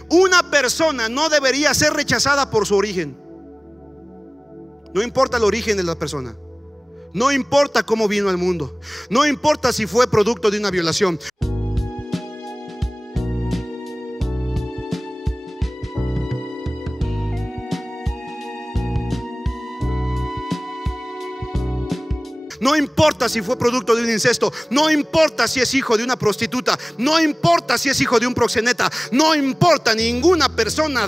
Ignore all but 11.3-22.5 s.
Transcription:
11.41 11.84 G#1 loud
11.41 12.62 B3 medium
11.41 12.62 D#4 medium
11.41 12.62 F#4 medium
11.41 13.13 G#4 medium
11.41 12.63 A#4 medium
11.41 13.13 G#5 medium
11.41 kick loud
11.41 closed hi-hat medium
11.77 kick medium
11.77 closed hi-hat medium
11.98 muted fingered electric bass stroke soft
12.12 13.57 D#5 soft
12.12 snare loud
12.12 closed hi-hat medium
12.47 13.93 F#5 medium
12.47 closed hi-hat medium
12.68 snare soft
12.82 14.27 G#5 soft
12.82 kick medium
12.82 closed hi-hat medium
13.16 13.58 A#1 medium
13.16 14.07 B3 medium
13.16 14.08 D#4 medium
13.16 14.08 F#4 medium
13.16 14.19 A#4 medium
13.16 14.08 A#4 medium
13.16 14.19 A#5 medium
13.16 kick medium
13.16 closed hi-hat medium
13.51 snare loud
13.51 closed hi-hat medium
13.86 closed hi-hat medium
14.20 14.63 B1 loud
14.20 15.41 C#4 medium
14.20 15.41 D#4 medium
14.20 15.42 F#4 medium
14.20 15.58 A4 medium
14.20 15.42 A4 medium
14.20 15.58 A5 medium
14.20 kick loud
14.20 closed hi-hat medium
14.56 kick medium
14.56 closed hi-hat medium
14.78 muted fingered electric bass stroke soft
14.91 snare loud
14.91 closed hi-hat medium
15.26 kick medium
15.26 closed hi-hat medium
15.47 snare soft
15.61 16.98 B4 medium
15.61 16.98 B5 medium
15.61 kick medium
15.61 snare soft
15.82 muted fingered electric bass stroke soft
15.82 snare soft
15.95 16.23 B1 medium
15.95 16.87 C#4 medium
15.95 16.87 D#4 medium
15.95 16.87 F#4 medium
15.95 16.88 A4 medium
16.16 high tom medium
16.31 mid tom medium
16.66 floor tom medium
16.86 floor tom medium
17.00 17.43 G#1 medium
17.00 19.77 A#3 medium
17.00 18.21 B3 medium
17.00 18.21 D#4 medium
17.00 18.21 F#4 medium
17.00 18.22 A#4 medium
17.00 19.77 A#5 medium
17.00 17.34 A#5 medium
17.00 kick medium
17.00 crash medium
17.32 17.39 F5 medium
17.37 18.09 F#5 medium
17.37 closed hi-hat medium
17.58 muted fingered electric bass stroke soft
17.71 snare medium
17.71 closed hi-hat medium
18.06 18.75 G#5 medium
18.06 kick medium
18.06 closed hi-hat medium
18.27 snare soft
18.41 closed hi-hat medium
18.75 19.17 A#1 medium
18.75 19.66 B3 medium
18.75 19.67 D#4 medium
18.75 19.67 F#4 medium
18.75 19.67 A#4 medium
18.75 19.12 G#5 medium
18.75 kick medium
18.75 closed hi-hat medium
18.96 kick medium
19.11 19.47 A#5 medium
19.11 snare loud
19.11 closed hi-hat medium
19.46 22.25 B5 medium
19.46 kick medium
19.46 open hi-hat soft
19.80 20.23 B1 loud
19.80 21.01 C#4 medium
19.80 21.01 D#4 medium
19.80 22.50 F#4 medium
19.80 21.01 F#4 medium
19.80 19.89 G#4 medium
19.80 22.50 F#5 medium
19.80 closed hi-hat medium
19.89 21.05 A4 medium
20.16 closed hi-hat medium
20.37 muted fingered electric bass stroke soft
20.51 snare loud
20.51 closed hi-hat medium
20.85 kick medium
20.85 closed hi-hat medium
21.21 closed hi-hat medium
21.42 muted fingered electric bass stroke soft
21.54 21.82 B1 medium
21.54 22.46 C#4 medium
21.54 22.46 D#4 medium
21.54 22.47 F#4 medium
21.54 22.47 G#4 medium
21.54 kick medium
21.54 closed hi-hat medium
21.90 snare loud
21.90 closed hi-hat medium
22.11 kick medium
22.25 closed hi-hat medium

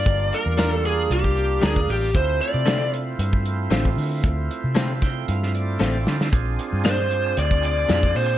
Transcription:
0.00 2.10 G3 medium
0.00 2.11 A#3 medium
0.00 2.11 D4 medium
0.00 2.11 F4 medium
0.00 0.34 D5 medium
0.06 0.30 G1 medium
0.06 kick loud
0.06 closed hi-hat medium
0.32 0.73 A#4 medium
0.32 closed hi-hat medium
0.46 1.06 E2 medium
0.58 0.74 G3 medium
0.58 0.74 D4 medium
0.58 0.75 F4 medium
0.58 0.75 A#4 medium
0.58 snare loud
0.58 closed hi-hat medium
0.73 0.86 A4 medium
0.85 1.12 G#4 medium
0.85 closed hi-hat medium
1.10 1.58 C2 medium
1.10 1.65 G4 medium
1.10 closed hi-hat medium
1.24 kick medium
1.37 closed hi-hat soft
1.62 1.87 D2 medium
1.62 1.78 G3 medium
1.62 1.79 D4 medium
1.62 1.79 F4 medium
1.62 1.79 A#4 medium
1.62 snare loud
1.62 closed hi-hat medium
1.66 1.90 G#4 medium
1.76 kick medium
1.88 2.12 A1 medium
1.88 2.14 G4 medium
1.88 open hi-hat medium
2.15 2.39 D2 medium
2.15 6.29 A3 medium
2.15 6.29 C4 medium
2.15 6.29 E4 medium
2.15 6.30 F4 medium
2.15 2.42 C5 medium
2.15 kick loud
2.15 closed hi-hat medium
2.41 2.90 D5 medium
2.41 closed hi-hat medium
2.54 3.15 C3 medium
2.66 2.83 D3 medium
2.66 2.83 A3 medium
2.66 2.83 C4 medium
2.66 2.84 F4 medium
2.66 snare loud
2.66 closed hi-hat medium
2.94 closed hi-hat medium
3.19 3.67 G2 medium
3.19 closed hi-hat medium
3.33 kick medium
3.46 closed hi-hat medium
3.71 3.95 A1 medium
3.71 3.87 D3 medium
3.71 3.88 A3 medium
3.71 3.88 C4 medium
3.71 3.88 F4 medium
3.71 snare medium
3.71 closed hi-hat medium
3.85 kick medium
3.97 4.21 D3 medium
3.97 open hi-hat medium
4.24 4.48 D2 medium
4.24 kick medium
4.24 closed hi-hat medium
4.51 closed hi-hat medium
4.64 5.24 C3 medium
4.75 4.92 D3 medium
4.75 4.92 A3 medium
4.75 4.92 C4 medium
4.75 4.93 F4 medium
4.75 snare loud
4.75 closed hi-hat medium
5.02 5.26 G5 medium
5.02 kick medium
5.02 snare soft
5.02 closed hi-hat medium
5.28 5.77 G2 medium
5.28 5.52 F5 medium
5.28 closed hi-hat medium
5.43 snare soft
5.54 5.79 D5 medium
5.54 closed hi-hat soft
5.80 6.05 A1 medium
5.80 5.96 D3 medium
5.80 5.97 A3 medium
5.80 5.97 C4 medium
5.80 5.97 F4 medium
5.80 6.29 D5 medium
5.80 snare medium
6.06 6.31 D3 medium
6.06 snare medium
6.21 snare medium
6.32 6.57 A#1 medium
6.32 8.37 C4 medium
6.32 8.37 D4 medium
6.32 8.37 F4 medium
6.32 8.37 G#4 medium
6.32 kick loud
6.32 closed hi-hat medium
6.59 closed hi-hat medium
6.73 7.33 G2 medium
6.84 7.01 A#2 medium
6.84 7.01 G#3 medium
6.84 7.02 D4 medium
6.84 7.02 F4 medium
6.84 7.38 C5 medium
6.84 snare loud
6.84 closed hi-hat medium
7.11 closed hi-hat medium
7.37 7.86 D2 medium
7.37 7.64 D5 medium
7.37 closed hi-hat medium
7.51 kick medium
7.63 8.13 D5 loud
7.63 closed hi-hat medium
7.89 8.14 F2 medium
7.89 8.05 A#2 medium
7.89 8.06 G#3 medium
7.89 8.06 D4 medium
7.89 8.06 F4 medium
7.89 snare medium
7.89 closed hi-hat medium
8.03 kick medium
8.15 8.37 A#2 medium
8.15 8.37 C5 medium
8.15 open hi-hat medium

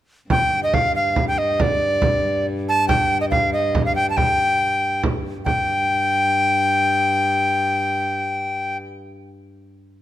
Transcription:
0.30 5.45 G2 medium
0.30 0.60 G5 medium
0.30 frame drum medium
0.63 0.76 D#5 medium
0.74 0.95 F5 medium
0.74 frame drum medium
0.96 1.25 F5 medium
1.16 frame drum medium
1.28 1.40 G5 medium
1.38 1.63 D#5 medium
1.60 2.46 D5 medium
1.60 frame drum medium
2.02 frame drum medium
2.69 2.88 A5 medium
2.88 3.18 G5 medium
2.88 frame drum medium
3.21 3.25 D#5 medium
3.31 3.51 F5 medium
3.31 frame drum medium
3.53 3.83 D#5 medium
3.75 frame drum medium
3.85 3.95 F5 medium
3.95 4.09 G5 medium
4.10 4.18 A5 medium
4.17 5.02 G5 medium
4.17 frame drum medium
5.03 frame drum medium
5.25 frame drum soft
5.45 8.82 G2 medium
5.45 8.77 G5 medium
5.45 frame drum medium

